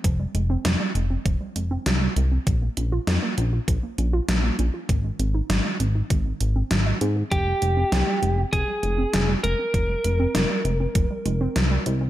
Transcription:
<<
  \new Staff \with { instrumentName = "Lead electric guitar" } { \time 4/4 \key f \minor \tempo 4 = 99 r1 | r1 | r1 | g'2 aes'4. bes'8~ |
bes'1 | }
  \new Staff \with { instrumentName = "Synth arpeggio sound" } { \clef bass \time 4/4 \key f \minor f16 g16 aes16 c'16 f16 g16 aes16 c'16 f16 g16 aes16 c'16 f16 g16 aes16 c'16 | f16 bes16 des'16 f'16 f16 bes16 des'16 f'16 f16 bes16 des'16 f'16 f16 bes16 des'16 f'16 | ees16 aes16 c'16 ees'16 ees16 aes16 c'16 ees'16 ees16 aes16 c'16 c'16 ees16 ees''16 c'16 aes'16 | f16 g16 aes16 c'16 f16 g16 aes16 c'16 f16 g16 aes16 c'16 f16 g16 aes16 c'16 |
f16 g16 aes16 c'16 f16 g16 aes16 c'16 f16 g16 aes16 c'16 f16 g16 aes16 c'16 | }
  \new Staff \with { instrumentName = "Analog synth bass" } { \clef bass \time 4/4 \key f \minor f,,8 f,,8 f,,8 f,,8 f,,8 f,,8 c,8 c,8 | bes,,8 bes,,8 f,8 bes,,8 bes,,8 bes,,8 bes,,8 bes,,8 | aes,,8 aes,,8 aes,,8 aes,,8 aes,,8 aes,,8 aes,,8 aes,8 | f,,8 f,,8 c,8 f,,8 f,,8 f,,8 f,,8 f,,8 |
f,,8 f,,8 f,,8 f,,8 f,,8 f,,8 c,8 c,8 | }
  \new DrumStaff \with { instrumentName = "Drums" } \drummode { \time 4/4 <hh bd>8 hh8 <hh sn>8 hh8 <hh bd>8 hh8 <hh sn>8 hh8 | <hh bd>8 hh8 <hh sn>8 hh8 <hh bd>8 hh8 <hh sn>8 hh8 | <hh bd>8 hh8 <hh sn>8 hh8 <hh bd>8 hh8 <hh sn>8 hh8 | <hh bd>8 hh8 <hh sn>8 hh8 <hh bd>8 hh8 <hh sn>8 hh8 |
<hh bd>8 hh8 <hh sn>8 hh8 <hh bd>8 hh8 <hh sn>8 hh8 | }
>>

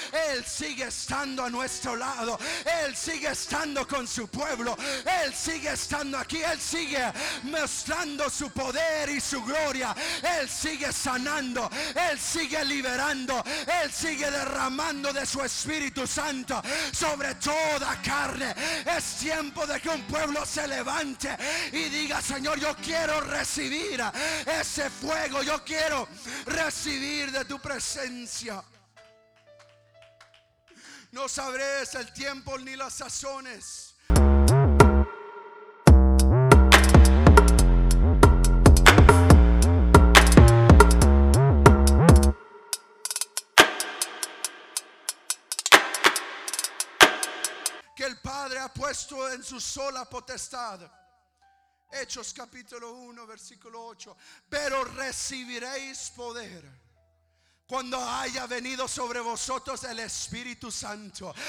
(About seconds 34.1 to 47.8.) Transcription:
<<
  \new Staff \with { instrumentName = "808-style bass" } { \clef bass \time 4/4 \key bes \dorian \tempo 4 = 140 des,8. des16. des,16. des,8 r2 | c,4 c8 c,4 c,8 ees,16 bes,,8. | f,,4 f,16 f,,16 f,,4 f,,8 aes,16 f,,16 f,8 | bes,,8. f,16. bes,,16. bes,,4 bes,8. bes,,8. |
des,8. des16. des,16. des,8. f16 des,8 r4 | r1 | r1 | r1 | }
  \new DrumStaff \with { instrumentName = "Drums" } \drummode { \time 4/4 hh8. hh16 r8 <hh bd ss>8 r4 r4 | <hh bd>8. hh16 r8 <hh bd ss>8 <hc hh>32 hh32 hh32 hh32 bd16 hh16 r16 bd16 <hh ss>16 hh16 | hh8. hh16 r8 <hh bd ss>8 hh8 <hh bd>16 hh16 hc16 bd16 <hho ss>8 | <hh bd>8. hh16 r8 <hh bd ss>8 <hc hh>32 hh32 hh32 hh32 bd16 hh16 r16 bd16 <hh ss>16 hh16 |
hh8. hh16 r8 <hh bd ss>8 \tuplet 3/2 { hh16 r16 r16 <hh bd>16 hh16 hh16 } r4 | hh8. hh32 hh32 hh32 hh16. hh8 <hc hh>8 hh8 hh8 hh8 | hh8. hh16 r8 hh8 \tuplet 3/2 { hh16 r16 r16 hh16 hh16 hh16 } hc8 hh16 hc16 | hh8. hh32 hh32 hh32 hh16. hh8 <hc hh>8 hh8 hh8 hh8 | }
>>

